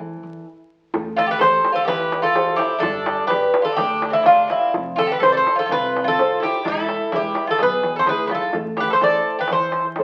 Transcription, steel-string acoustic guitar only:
0.00 E3
0.95 A3
1.41 G4 A4 C5
1.89 E3
2.35 G4 A4 C5
2.84 G3
3.31 G4 B4 D5
3.79 D3
4.26 G4 B4 D5
4.75 F3
5.21 F4 A4 C5
5.69 C3
6.18 F4 A4 C5
6.66 E3
7.13 G#3 E4 B4
7.60 B2
8.08 E4 G#4 B4
8.55 A3
9.01 E4 A4 C5
9.51 E3
9.98 E4 A4 C5

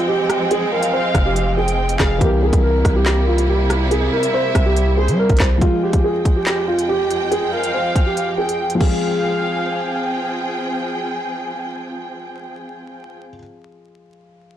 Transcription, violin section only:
0.72 F5
1.57 G5
2.00 F5
4.13 E5
4.98 C5
7.53 F5
8.38 G5
8.81 F5

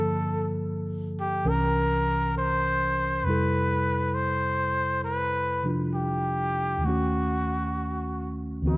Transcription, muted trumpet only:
Already playing: A4
1.20 G4
1.49 A#4
2.38 C5
3.24 B4
4.14 C5
5.04 B4
5.95 G4
6.85 F#4
8.69 E4

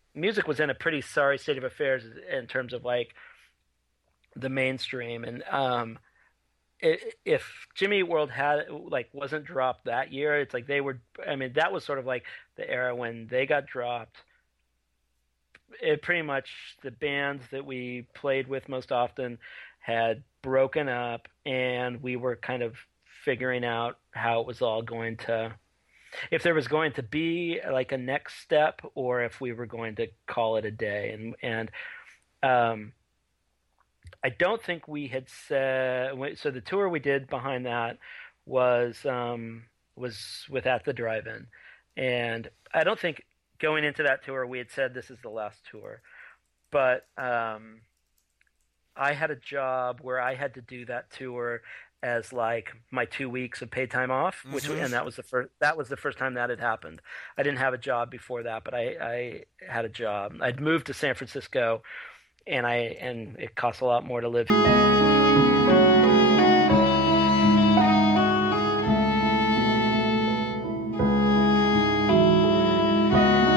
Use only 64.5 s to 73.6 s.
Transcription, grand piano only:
Already playing: C#2 G#2 F#3 E4 G#4 E5
64.65 C#2 D#5
65.00 D#4
65.36 C#3
65.67 F#3 C#5
66.03 B4
66.37 D#4
66.70 C#2 C#5
67.07 E4
67.43 G#2
67.77 G#3 F#5
68.15 D#5
68.50 E4
68.86 C#2 E5
69.21 E4
69.56 B2
69.92 A3
70.27 B4
70.64 E4
70.99 C#2 B4
71.35 E4
71.73 G#2
72.08 F#3 E5
72.43 G#4
72.78 E4
73.12 C#2 D#5
73.46 D#4

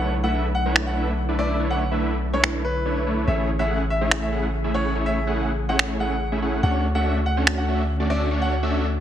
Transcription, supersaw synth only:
Already playing: A3 D4 E4 B4 C#5
0.24 A3 D4 E4 B4 E5
0.66 A3 D4 E4 B4 C#5
0.97 A3 D4 E4 B4 E5
1.29 A3 D4 E4 B4 D5
1.39 A3 D4 E4 B4 E5
1.60 A3 D4 E4 B4 C#5
1.91 A3 D4 E4 B4 E5
2.33 A3 D4 E4 B4 C#5
2.86 A3 D4 E4 B4 C#5
3.07 A3 D4 E4 B4 C#5
3.27 A3 C#4 E4 G#4 C#5
3.59 A3 C#4 E4 G#4 F#5
4.01 A3 C#4 E4 G#4 C#5
4.32 A3 C#4 E4 G#4 F#5
4.64 A3 C#4 E4 G#4 E5
4.74 A3 C#4 E4 G#4 F#5
4.95 A3 C#4 E4 G#4 C#5
5.27 A3 C#4 E4 G#4 F#5
5.69 A3 C#4 E4 G#4 C#5
6.00 A3 C#4 E4 G#4 F#5
6.32 A3 C#4 E4 G#4 E5
6.42 A3 C#4 E4 G#4 F#5
6.63 A3 C#4 D4 F#4 C#5
6.95 A3 C#4 D4 F#4 E5
7.37 A3 C#4 D4 F#4 C#5
7.68 A3 C#4 D4 F#4 E5
8.00 A3 C#4 D4 F#4 D5
8.10 A3 C#4 D4 F#4 E5
8.31 A3 C#4 D4 F#4 C#5
8.63 A3 C#4 D4 F#4 E5

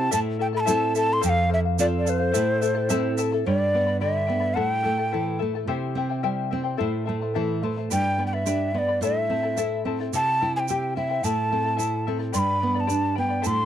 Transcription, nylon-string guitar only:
Already playing: C4 E4 G4
0.13 A2
0.68 C4 E4 A4
1.24 F2
1.79 C4 F4 A4
2.36 A2
2.90 C4 E4 A4
3.46 G2
3.75 B3
4.01 D3
4.29 B3
4.57 A2
4.86 A3
5.14 E3
5.42 A3
5.67 C3
5.95 C4
6.24 G3
6.53 C4
6.80 A2
7.09 A3
7.36 E3
7.63 A3
7.92 G2
8.18 B3
8.47 D4
8.74 B3
9.01 A2
9.30 C4
9.57 E4
9.85 C4
10.13 C3
10.42 E4
10.70 G4
10.97 E4
11.24 A2
11.53 C4
11.79 E4
12.08 C4
12.34 G2
12.63 B3
12.91 D4
13.18 B3
13.46 A2

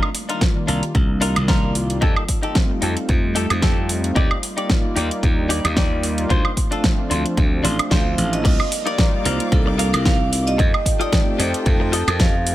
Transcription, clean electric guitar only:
0.29 D4 D#4 F4 A#4
0.55 muted clean electric guitar stroke
0.67 D4 D#4 F4 A#4
0.94 muted clean electric guitar stroke
1.21 D4 D#4 F4 A#4
1.48 D4 D#4 F4 A#4
2.01 D#4 G4 A4
2.43 D#4 G4 A4
2.70 muted clean electric guitar stroke
2.82 D#4 G4 A4
3.09 muted clean electric guitar stroke
3.35 D#4 G4 A4
3.62 D#4 G4 A4
4.15 D#4 G4 D5
4.57 D#4 G4 D5
4.84 muted clean electric guitar stroke
4.96 D#4 G4 D5
5.22 muted clean electric guitar stroke
5.49 D#4 G4 D5
5.76 D#4 G4 D5
6.29 D4 F4 C5
6.71 D4 F4 A4
6.98 muted clean electric guitar stroke
7.10 D4 F4 C5
7.37 muted clean electric guitar stroke
7.64 D4 F4 C5
7.90 D4 F4 C5
8.44 muted clean electric guitar stroke
8.59 muted clean electric guitar stroke
8.86 D#4 F4 A#4 D5
9.25 D#4 F4 A#4 F5
9.66 muted clean electric guitar stroke
9.78 D#4 F4 A#4 F5
10.58 muted clean electric guitar stroke
10.73 muted clean electric guitar stroke
11.00 F4 G4 A4 D#5
11.38 F4 G4 A4 D#5
11.80 muted clean electric guitar stroke
11.92 F4 G4 A4 D#5

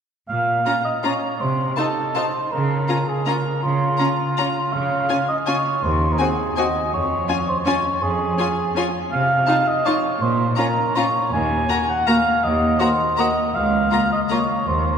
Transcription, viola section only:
0.66 C#4
1.04 C#4
1.78 D#4
2.16 D#4
2.89 C#4
3.27 C#4
4.00 C#4
4.38 C#4
5.10 C#4
5.47 C#4
6.19 C4
6.57 C4
7.29 C#4
7.66 C#4
8.38 C#4
8.77 C#4
9.48 D#4
9.86 D#4
10.58 C#4
10.96 C#4
11.69 A#3
12.08 A#3
12.82 A#3
13.19 A#3
13.93 A#3
14.31 A#3

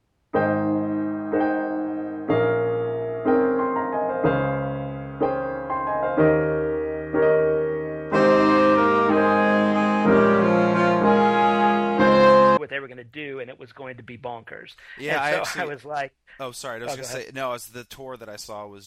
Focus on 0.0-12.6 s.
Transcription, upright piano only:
0.33 G#1 G#2 D#4 G#4 C5 G5
1.31 D#4 G#4 C5 F#5
1.40 G5
2.28 A#1 A#2 C#4 G#4 A#4 F5
3.25 C4 G#4 A#4 G5
3.32 C#4
3.59 G5 C6
3.76 F5 A#5
3.92 D#5 G#5
4.09 C5 F5
4.23 C#2 C#3 C#4 G#4 C5 F5
5.20 C#4 G#4 C5 G5
5.70 G5 C6
5.87 D#5 G#5
6.03 C5 F5
6.17 D#2 D#3 C#4 G4 A#4 D#5
7.13 C#4 G4 A#4 C#5
7.22 D#5
8.11 G#1 G#2 G#3 D#4 G4 C5
9.08 G#3 D#4 A#4 G5
9.17 C5
10.04 A#1 A#2 G#3 C4 F4 A#4
10.12 C#4
11.00 G#3 C#4 F4 A#4
11.98 C#2 C#3 G#3 C#4 F4 C5

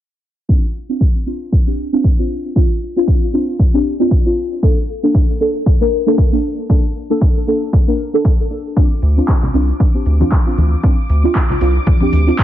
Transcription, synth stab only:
0.49 C4 D4 F4
0.89 C4 D4 F4
1.26 C4 D4 F4
1.67 C4 D4 G4
1.93 C4 D4 F4
2.18 C4 D4 F4
2.56 C4 D4 F4
2.96 C4 D4 F4
3.33 C4 D4 F4
3.74 C4 D4 G4
3.99 C4 D4 F4
4.25 C4 D4 F4
4.62 A#3 D4 A4
5.03 A#3 D4 A4
5.40 A#3 D4 A4
5.80 A#3 D4 A#4
6.06 A#3 D4 A4
6.32 A#3 D4 A4
6.69 A#3 D4 A4
7.10 A#3 D4 A4
7.47 A#3 D4 A4
7.87 A#3 D4 A#4
8.13 A#3 D4 A4
8.50 A#3 D4 A4
8.76 C4 D4 F4
9.17 C4 D4 F4
9.54 C4 D4 F4
9.94 C4 D4 G4
10.20 C4 D4 F4
10.46 C4 D4 F4
10.83 C4 D4 F4
11.23 C4 D4 F4
11.61 C4 D4 F4
12.01 C4 D4 G4
12.27 C4 D4 F4

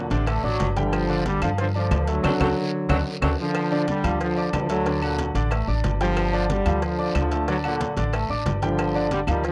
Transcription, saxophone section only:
0.11 C3
0.28 D3
0.44 F#3
2.24 C3 D3 F#3
2.41 C3 D3 F#3
2.89 C3 D3 F#3
3.22 C3 D3 F#3

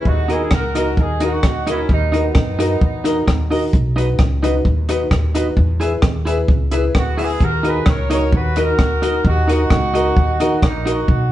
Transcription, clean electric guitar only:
0.28 D#4 F#4 A#4 D#5
0.51 muted clean electric guitar stroke
0.75 D#4 F#4 A#4 D#5
1.20 D#4 F#4 A#4 D#5
1.43 muted clean electric guitar stroke
1.66 D#4 F#4 A#4 D#5
2.12 D#4 F#4 A#4 D#5
2.34 muted clean electric guitar stroke
2.59 D#4 F#4 A#4 D#5
3.04 D#4 F#4 A#4 D#5
3.26 muted clean electric guitar stroke
3.51 D#4 F#4 A#4 D#5
3.96 D#4 F#4 B4 D#5
4.19 muted clean electric guitar stroke
4.43 D#4 F#4 B4 D#5
4.89 D#4 F#4 B4 D#5
5.11 muted clean electric guitar stroke
5.35 D#4 F#4 B4 D#5
5.80 E4 G#4 B4 E5
6.02 muted clean electric guitar stroke
6.25 E4 G#4 B4 E5
6.71 E4 G#4 B4 E5
7.17 E4 G#4 B4 E5
7.63 D#4 F#4 A#4 D#5
7.86 muted clean electric guitar stroke
8.10 D#4 F#4 A#4 D#5
8.57 D#4 F#4 A#4 D#5
8.78 muted clean electric guitar stroke
9.02 D#4 F#4 A#4 D#5
9.47 D#4 F#4 A#4 D#5
9.70 muted clean electric guitar stroke
9.94 D#4 F#4 A#4 D#5
10.40 D#4 F#4 A#4 D#5
10.86 D#4 F#4 A#4 D#5

